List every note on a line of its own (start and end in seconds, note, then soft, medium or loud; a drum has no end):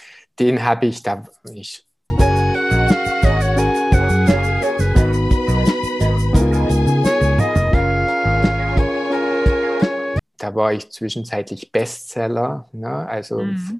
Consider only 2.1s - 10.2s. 2.10 2.21 B3 medium
2.10 2.22 D#4 medium
2.10 2.21 F4 medium
2.10 2.20 A#4 loud
2.10 2.50 G#5 medium
2.18 2.49 F#1 loud
2.18 2.37 A#3 medium
2.18 3.25 C#4 medium
2.18 2.37 F4 medium
2.18 3.25 F#4 medium
2.18 3.89 F#4 medium
2.18 3.26 G#4 medium
2.18 2.38 G#4 medium
2.18 3.26 A#4 medium
2.18 2.38 C#5 medium
2.18 3.89 F#5 loud
2.18 2.56 G#5 loud
2.18 kick loud
2.18 closed hi-hat medium
2.18 shaker medium
2.36 shaker soft
2.54 2.92 F#5 loud
2.54 muted clean electric guitar stroke soft
2.54 closed hi-hat medium
2.71 2.86 A#1 medium
2.71 2.86 A#3 soft
2.71 2.86 F4 medium
2.71 2.85 G#4 medium
2.71 2.85 D#5 medium
2.71 shaker medium
2.88 3.26 F5 loud
2.88 muted clean electric guitar stroke soft
2.88 snare loud
2.88 closed hi-hat medium
2.88 shaker medium
3.05 muted fingered electric bass stroke soft
3.05 shaker medium
3.22 3.67 G#1 medium
3.22 3.37 A#3 medium
3.22 3.37 F4 medium
3.22 3.37 G#4 medium
3.22 3.38 C#5 medium
3.22 3.43 D#5 medium
3.22 kick medium
3.22 closed hi-hat medium
3.22 shaker medium
3.40 3.60 C#5 medium
3.40 muted clean electric guitar stroke soft
3.40 shaker medium
3.57 4.63 C#4 medium
3.57 4.64 F#4 medium
3.57 4.64 G#4 medium
3.57 4.64 A#4 medium
3.57 3.95 G#5 loud
3.57 closed hi-hat medium
3.57 shaker medium
3.74 muted clean electric guitar stroke soft
3.74 shaker soft
3.92 4.07 F#1 loud
3.92 4.12 A#3 medium
3.92 4.09 F4 medium
3.92 4.94 G#4 medium
3.92 4.09 G#4 medium
3.92 4.08 C#5 medium
3.92 4.29 F#5 loud
3.92 4.94 G#5 medium
3.92 kick loud
3.92 closed hi-hat medium
3.92 shaker medium
4.09 4.24 F#2 loud
4.09 muted clean electric guitar stroke soft
4.09 shaker medium
4.26 4.57 F#1 medium
4.26 4.45 A#3 medium
4.26 4.44 F4 medium
4.26 4.43 G#4 medium
4.26 4.42 C#5 medium
4.26 4.65 F5 medium
4.26 snare loud
4.26 closed hi-hat medium
4.26 shaker medium
4.44 muted clean electric guitar stroke soft
4.44 shaker soft
4.61 4.75 A#3 medium
4.61 4.76 F4 medium
4.61 4.76 G#4 medium
4.61 4.76 C#5 medium
4.61 4.82 C#5 medium
4.61 closed hi-hat medium
4.61 shaker soft
4.78 4.94 F#1 medium
4.78 5.14 B4 medium
4.78 muted clean electric guitar stroke soft
4.78 snare soft
4.78 shaker medium
4.95 5.26 G#1 loud
4.95 6.02 B3 medium
4.95 5.14 B3 medium
4.95 6.02 D#4 medium
4.95 6.02 F#4 medium
4.95 5.14 F#4 medium
4.95 5.14 A#4 medium
4.95 6.32 B4 medium
4.95 6.03 B4 medium
4.95 5.15 D#5 medium
4.95 6.32 B5 loud
4.95 kick loud
4.95 closed hi-hat medium
4.95 shaker medium
5.13 shaker soft
5.30 muted clean electric guitar stroke soft
5.30 kick medium
5.30 closed hi-hat medium
5.30 shaker soft
5.47 5.63 B1 medium
5.47 5.62 B3 soft
5.47 5.62 F#4 medium
5.47 5.62 A#4 medium
5.47 5.62 D#5 medium
5.47 shaker medium
5.65 muted clean electric guitar stroke soft
5.65 snare loud
5.65 closed hi-hat medium
5.65 shaker medium
5.83 muted fingered electric bass stroke soft
5.83 shaker medium
5.99 6.30 G#1 medium
5.99 6.14 B3 medium
5.99 6.14 F#4 medium
5.99 6.14 A#4 medium
5.99 6.15 D#5 medium
5.99 closed hi-hat medium
5.99 shaker medium
6.17 muted clean electric guitar stroke soft
6.17 shaker soft
6.33 6.64 C#2 loud
6.33 7.40 B3 medium
6.33 7.40 D#4 medium
6.33 6.41 E4 medium
6.33 7.70 G#4 medium
6.33 7.41 A#4 medium
6.33 7.70 G#5 loud
6.33 muted clean electric guitar stroke soft
6.33 kick medium
6.33 closed hi-hat medium
6.33 shaker medium
6.41 7.44 F4 medium
6.51 6.68 B3 medium
6.51 6.68 F4 medium
6.51 6.68 A#4 medium
6.51 6.69 D#5 medium
6.51 shaker soft
6.69 6.84 C#2 medium
6.69 muted clean electric guitar stroke soft
6.69 closed hi-hat medium
6.69 shaker medium
6.86 7.01 C#3 medium
6.86 muted clean electric guitar stroke soft
6.86 shaker medium
7.03 7.41 C#5 loud
7.03 muted clean electric guitar stroke soft
7.03 muted fingered electric bass stroke soft
7.03 snare medium
7.03 shaker medium
7.21 7.36 C#2 medium
7.21 muted clean electric guitar stroke soft
7.21 shaker soft
7.38 7.52 B3 medium
7.38 7.52 F4 medium
7.38 7.53 A#4 medium
7.38 7.76 D#5 medium
7.38 7.53 F5 medium
7.38 mid tom medium
7.38 shaker soft
7.55 7.70 F1 medium
7.55 7.70 B3 soft
7.55 7.70 F4 soft
7.55 7.70 A#4 soft
7.55 7.69 D#5 medium
7.55 floor tom loud
7.55 shaker medium
7.71 8.03 F#1 medium
7.71 8.52 C#4 medium
7.71 7.91 C#4 medium
7.71 8.52 F4 medium
7.71 10.19 F4 medium
7.71 7.91 G#4 medium
7.71 8.53 G#4 medium
7.71 7.91 A#4 medium
7.71 8.53 A#4 medium
7.71 10.19 C#5 medium
7.71 7.91 F5 medium
7.71 8.80 F5 loud
7.71 10.19 G#5 medium
7.71 kick loud
7.71 closed hi-hat medium
8.07 9.80 A#5 medium
8.07 muted clean electric guitar stroke soft
8.07 closed hi-hat medium
8.25 8.84 G#1 medium
8.25 8.40 C#4 soft
8.25 8.39 G#4 soft
8.25 8.39 A#4 soft
8.25 8.39 F5 soft
8.42 muted clean electric guitar stroke soft
8.42 snare loud
8.42 closed hi-hat medium
8.59 8.76 C#4 medium
8.59 8.76 G#4 medium
8.59 8.76 A#4 medium
8.59 8.77 F5 medium
8.76 9.03 C#4 medium
8.76 9.03 F4 medium
8.76 9.04 G#4 medium
8.76 9.04 A#4 medium
8.76 9.12 C#5 medium
8.76 muted clean electric guitar stroke soft
8.76 kick medium
8.76 closed hi-hat medium
8.94 muted clean electric guitar stroke soft
9.10 10.17 C#4 medium
9.10 10.17 F4 medium
9.10 10.18 G#4 medium
9.10 10.18 A#4 medium
9.10 9.84 A#4 medium
9.10 muted clean electric guitar stroke soft
9.10 closed hi-hat medium
9.29 muted clean electric guitar stroke soft
9.46 kick medium
9.46 closed hi-hat medium
9.63 9.79 C#4 medium
9.63 9.80 G#4 medium
9.63 9.80 A#4 medium
9.63 9.81 F5 medium
9.80 10.19 C#5 medium
9.80 muted clean electric guitar stroke soft
9.80 snare medium
9.80 closed hi-hat medium
9.98 muted clean electric guitar stroke soft
10.16 10.19 F#1 medium
10.16 closed hi-hat medium